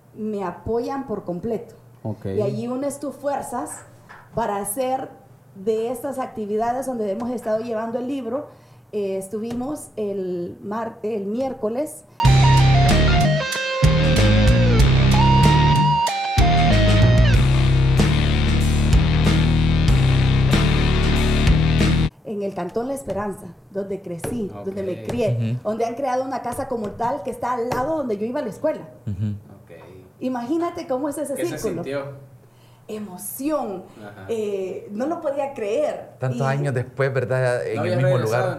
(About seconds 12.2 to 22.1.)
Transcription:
12.25 C1 C2 G5, kick, crash
12.44 A#5
12.57 G5, ride
12.75 F5
12.88 D1 D2 D#5, snare, ride
13.08 F5
13.19 muted distorted electric guitar stroke, muted fingered electric bass stroke, ride
13.25 D#5
13.40 C5
13.52 C5, ride
13.84 D#1 D#2, kick, ride
14.03 snare
14.16 G#1 G#2, snare, ride
14.47 A#1 A#2, kick, ride
14.79 C1 C2, kick, ride
15.11 A#5, ride
15.42 D1 D2, snare, ride
15.74 muted fingered electric bass stroke, muted distorted electric guitar stroke, ride
16.07 G5, ride
16.25 G5
16.38 D#1 D#2 F5, kick, ride
16.56 snare
16.70 G#1 G#2 D#5, snare
16.88 snare
17.02 A#1 A#2, mid tom
17.18 kick
17.34 C1 C2, kick, open hi-hat
17.97 D1 D2, snare, open hi-hat
18.47 snare
18.61 open hi-hat
18.93 D#1 D#2, kick
19.24 snare, open hi-hat
19.88 C1 C2, kick, open hi-hat
20.51 D1 D2, snare, open hi-hat
21.01 snare
21.16 open hi-hat
21.47 D#1 D#2, kick
21.79 snare, open hi-hat

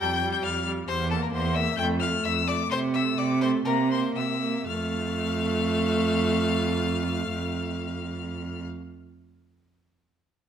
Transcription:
Already playing: G3
0.00 F2 G5 G6
0.21 G3
0.32 G5 G6
0.43 F2 F5 F6
0.65 G3
0.87 E2 C5 C6
1.09 A#3 A4 A5
1.22 A#4 A#5
1.31 E2 C5 C6
1.54 A#3 E5 E6
1.77 F2 A3 G5 G6
2.00 A3 F5 F6
2.23 F2 E5 E6
2.47 A3 D5 D6
2.70 C3 C5 C6
2.94 A3 E5 E6
3.17 C3 D5 D6
3.41 A3 C5 C6
3.65 C3 A#3 A#4 A#5
3.90 A#3 C5 C6
4.15 C3 E5 E6
4.41 A#3
4.67 F2 A3 F5 F6

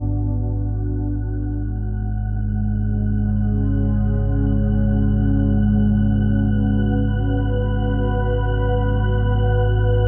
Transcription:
Already playing: B3
0.02 G#1 G#2 G#3 F#4 F#5
0.72 C#4
2.30 F#4
3.74 B4
8.16 B3
9.73 D4

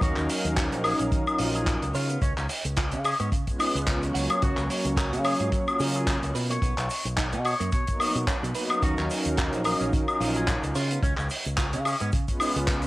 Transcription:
Already playing: F#3 C#4 D#4 A#4 F5
0.01 D#2 D#4 F#4, kick, closed hi-hat, shaker
0.16 D#2, clap, shaker
0.30 open hi-hat, shaker
0.45 D#2, closed hi-hat, shaker
0.57 F#4, kick, clap, closed hi-hat, shaker
0.72 A#1 D#4, closed hi-hat, shaker
0.84 G#4 A#4, open hi-hat, high woodblock, shaker
0.99 A#1 C#4, closed hi-hat, shaker
1.12 D#3, kick, closed hi-hat, shaker
1.27 F#3 C#4 D#4 F4 A#4, high woodblock, shaker
1.38 A#1 F4, open hi-hat, shaker
1.54 F#3 C#4 D#4 F4 G#4 A#4, closed hi-hat, shaker
1.67 kick, clap, closed hi-hat, shaker
1.82 C#2, closed hi-hat, shaker
1.95 C#3 F4 C#5, open hi-hat, shaker
2.09 B3, closed hi-hat, shaker
2.22 C#2 C#4, kick, closed hi-hat, shaker
2.37 C#2 C#4, clap, shaker
2.49 open hi-hat, shaker
2.64 C#2, closed hi-hat, shaker
2.77 F4, kick, clap, closed hi-hat, shaker
2.91 C#3 C#4, closed hi-hat, shaker
3.04 C#4 G#4, open hi-hat, high woodblock, shaker
3.20 G#2 B3 C#4, closed hi-hat, shaker
3.32 C#3, kick, closed hi-hat, shaker
3.47 G#3 B3 C#4 F4 B4, kick, closed hi-hat, shaker
3.59 D#4, open hi-hat, high woodblock, shaker
3.75 C#2 G#3 B3 C#4 F4 B4, closed hi-hat, shaker
3.87 kick, clap, closed hi-hat, shaker
4.02 F#3 A#3 C#4 C#5, closed hi-hat, shaker
4.14 C#2 F#5, open hi-hat, shaker
4.30 F4, closed hi-hat, high woodblock, shaker
4.42 C#2 F#4, kick, closed hi-hat, shaker
4.57 C#2, clap, shaker
4.70 open hi-hat, shaker
4.85 C#2, closed hi-hat, shaker
4.97 A#4, kick, clap, closed hi-hat, shaker
5.13 C#3 F#4, closed hi-hat, shaker
5.25 G#4 C#5, open hi-hat, high woodblock, shaker
5.40 G#2 F4, closed hi-hat, shaker
5.52 F#3, kick, closed hi-hat, shaker
5.67 F#3 A#3 C#4 F4 A#4, high woodblock, shaker
5.80 C#3 G#4, open hi-hat, shaker
5.95 F#3 A#3 C#4 F4 G#4 A#4, closed hi-hat, shaker
6.07 kick, clap, closed hi-hat, shaker
6.23 C#2, closed hi-hat, shaker
6.35 B2 B4, open hi-hat, shaker
6.50 A#3 C#5, closed hi-hat, shaker
6.62 B1 B3, kick, closed hi-hat, shaker
6.78 B1, clap, closed hi-hat, shaker
6.90 open hi-hat, shaker
7.05 B1, closed hi-hat, shaker
7.17 D#4, kick, clap, closed hi-hat, shaker
7.33 B2 B3, closed hi-hat, shaker
7.45 F#4 C#5, open hi-hat, high woodblock, shaker
7.60 F#2 A#3, closed hi-hat, shaker
7.72 B2 C#5, kick, closed hi-hat, shaker
7.87 F#3 A#3 B3 D#4 A#4, kick, closed hi-hat, shaker
8.00 A#3, open hi-hat, high woodblock, shaker
8.15 B2, closed hi-hat, shaker
8.27 C#4, kick, clap, closed hi-hat, shaker
8.43 B2 F#3, closed hi-hat, shaker
8.55 F#3 A#3 B3 D#4 B4, open hi-hat, shaker
8.70 F#3 B3 C#4 D#4 A#4 F5, closed hi-hat, high woodblock, shaker
8.82 D#2 D#4 F#4, kick, closed hi-hat, shaker
8.98 D#2, clap, shaker
9.10 open hi-hat, shaker
9.25 D#2, closed hi-hat, shaker
9.37 F#4, kick, clap, closed hi-hat, shaker
9.53 A#1 D#4, closed hi-hat, shaker
9.64 G#4 A#4, open hi-hat, high woodblock, shaker
9.80 A#1 C#4, closed hi-hat, shaker
9.93 D#3, kick, closed hi-hat, shaker
10.08 F#3 C#4 D#4 F4 A#4, high woodblock, shaker
10.20 A#1 F4, open hi-hat, shaker
10.35 F#3 C#4 D#4 F4 G#4 A#4, closed hi-hat, shaker
10.47 kick, clap, closed hi-hat, shaker
10.63 C#2, closed hi-hat, shaker
10.75 C#3 F4 C#5, open hi-hat, shaker
10.91 B3, closed hi-hat, shaker
11.03 C#2 C#4, kick, closed hi-hat, shaker
11.17 C#2 C#4, clap, shaker
11.30 open hi-hat, shaker
11.45 C#2, closed hi-hat, shaker
11.58 F4, kick, clap, closed hi-hat, shaker
11.73 C#3 C#4, closed hi-hat, shaker
11.85 C#4 G#4, open hi-hat, high woodblock, shaker
12.00 G#2 B3 C#4, closed hi-hat, shaker
12.12 C#3, kick, closed hi-hat, shaker
12.28 G#3 B3 C#4 F4 B4, kick, closed hi-hat, shaker
12.40 D#4, open hi-hat, high woodblock, shaker
12.55 C#2 G#3 B3 C#4 F4 B4, closed hi-hat, shaker
12.68 kick, clap, closed hi-hat, shaker
12.82 F#3 A#3, closed hi-hat, shaker

